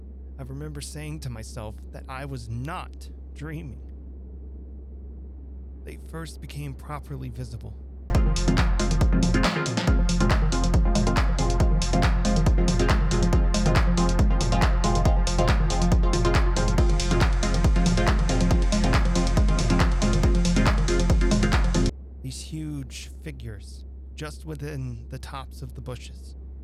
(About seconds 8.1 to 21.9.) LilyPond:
<<
  \new Staff \with { instrumentName = "Synth stab" } { \time 4/4 \key f \minor \tempo 4 = 139 <aes c' f'>16 r8 <aes c' f'>16 r8 <aes c' f'>16 r8 <aes c' f'>16 r16 <aes c' f'>16 r16 <aes c' f'>16 r8 | <aes c' f'>16 r8 <aes c' f'>16 r8 <aes c' f'>16 r8 <aes c' f'>16 r16 <aes c' f'>8 r16 <aes c' f'>8 | <aes c' f'>16 r8 <aes c' f'>16 r8 <aes c' f'>16 r8 <aes c' f'>16 r16 <aes c' f'>8 r16 <aes c' f'>8 | <aes c' f'>16 r8 <aes c' f'>16 r8 <aes c' f'>16 r8 <aes c' f'>16 r16 <aes c' f'>8 r16 <aes c' f'>8 |
<aes c' f'>16 r8 <aes c' f'>16 r8 <aes c' f'>16 r8 <aes c' f'>16 r16 <aes c' f'>8 r16 <aes c' f'>8 | <aes c' f'>16 r8 <aes c' f'>16 r8 <aes c' f'>16 r8 <aes c' f'>16 r16 <aes c' f'>8 r16 <aes c' f'>8 | <aes c' f'>16 r8 <aes c' f'>16 r8 <aes c' f'>16 r8 <aes c' f'>16 r16 <aes c' f'>8 r16 <aes c' f'>8 | <aes c' f'>16 r8 <aes c' f'>16 r8 <aes c' f'>16 r8 <aes c' f'>16 r16 <aes c' f'>8 r16 <aes c' f'>8 | }
  \new Staff \with { instrumentName = "Synth arpeggio sound" } { \clef bass \time 4/4 \key f \minor aes16 ees16 r16 f16 f16 r16 aes16 ees16 r16 f16 f16 r16 aes16 ees16 r16 f16 | r16 f16 f16 r16 aes16 ees16 r16 f16 f16 r16 aes16 ees16 r16 f16 f16 r16 | aes16 ees16 r16 f16 f16 r16 aes16 ees16 r16 f16 f16 r16 aes16 ees16 r16 f16 | f16 r16 aes16 ees16 r16 f16 f16 r16 aes16 ees16 r16 f16 f16 r16 aes16 ees16 |
r16 f16 f16 r16 aes16 ees16 r16 f16 f16 r16 f'16 f'16 r16 f'16 f16 f16 | aes16 ees16 r16 f16 f16 r16 aes16 ees16 r16 f16 f16 r16 aes16 ees16 r16 f16 | f16 r16 aes16 ees16 r16 f16 f16 r16 aes16 ees16 r16 f16 f16 r16 aes16 ees16 | r16 f16 f16 r16 aes16 ees16 r16 f16 f16 r16 aes16 ees16 r16 f16 f16 r16 | }
  \new Staff \with { instrumentName = "Synth drone" } { \clef bass \time 4/4 \key f \minor f1 | f1~ | f1~ | f1~ |
f1~ | f1~ | f1~ | f1 | }
  \new Staff \with { instrumentName = "Sub bass" } { \clef bass \time 4/4 \key f \minor r16 f,,16 f,,16 f,,16 r16 f,,16 f,,16 f,,16 r16 f,,16 f,,16 f,,16 r4 | r16 f,,16 f,,16 f,,16 r16 f,,16 f,,16 f,,16 r16 f,,16 f,,16 f,,16 r16 f,,16 f,,16 f,,16 | r16 f,,16 f,,16 f,,16 r16 f,,16 f,,16 f,,16 r16 f,,16 f,,16 f,,16 r16 f,,16 f,,16 f,,16 | r16 f,,16 f,,16 f,,16 r16 f,,16 f,,16 f,,16 r16 f,,16 f,,16 f,,16 r16 f,,16 f,,16 f,,16 |
r16 f,,16 f,,16 f,,16 r16 f,,16 f,,16 f,,16 r16 f,,16 f,,16 f,,16 r16 f,,16 f,,16 f,,16 | r16 f,,16 f,,16 f,,16 r16 f,,16 f,,16 f,,16 r16 f,,16 f,,16 f,,16 r16 f,,16 f,,16 f,,16 | r16 f,,16 f,,16 f,,16 r16 f,,16 f,,16 f,,16 r16 f,,16 f,,16 f,,16 r16 f,,16 f,,16 f,,16 | r16 f,,16 f,,16 f,,16 r16 f,,16 f,,16 f,,16 r16 f,,16 f,,16 f,,16 r16 f,,16 f,,16 f,,16 | }
  \new DrumStaff \with { instrumentName = "Drums" } \drummode { \time 4/4 <hh bd>8 hho16 <hh toml>16 <hc hh bd>8 hho16 hh16 <hh bd>16 toml16 <hho toml>16 hh16 <hc hh sn>8 <hho toml>16 <hh sn>16 | <hh bd>8 hho16 <hh toml>16 <hc hh bd>8 hho16 hh16 <hh bd>8 <hho toml>16 hh16 <hc hh bd>8 <hho toml>16 hh16 | <hh bd>8 hho16 <hh toml>16 <hc hh bd>8 hho16 hh16 <hh bd>8 <hho toml>16 hh16 <hc hh bd>8 <hho toml>16 hh16 | <hh bd>8 hho16 <hh toml>16 <hc hh bd>8 hho16 hh16 <hh bd>8 <hho toml>16 hh16 <hc hh bd>8 <hho toml>16 hh16 |
<hh bd>8 hho16 <hh toml>16 <hc hh bd>8 hho16 hh16 <hh bd>8 <hho toml>16 hh16 <hc hh bd>8 <hho toml>16 hh16 | <hh bd cymr>16 cymr16 <hho cymr>16 <hh cymr toml>16 <hc hh bd cymr>16 cymr16 <hho cymr>16 <hh cymr>16 <hh bd cymr>16 cymr16 <hho cymr toml>16 <hh cymr>16 <hc hh bd cymr>16 cymr16 <hho cymr toml>16 <hh cymr>16 | <hh bd cymr>16 cymr16 <hho cymr>16 <hh cymr toml>16 <hc hh bd cymr>16 cymr16 <hho cymr>16 <hh cymr>16 <hh bd cymr>16 cymr16 <hho cymr toml>16 <hh cymr>16 <hc hh bd cymr>16 cymr16 <hho cymr toml>16 <hh cymr>16 | <hh bd cymr>16 cymr16 <hho cymr>16 <hh cymr toml>16 <hc hh bd cymr>16 cymr16 <hho cymr>16 <hh cymr>16 <hh bd cymr>16 cymr16 <hho cymr toml>16 <hh cymr>16 <hc hh bd cymr>16 cymr16 <hho cymr toml>16 <hh cymr>16 | }
>>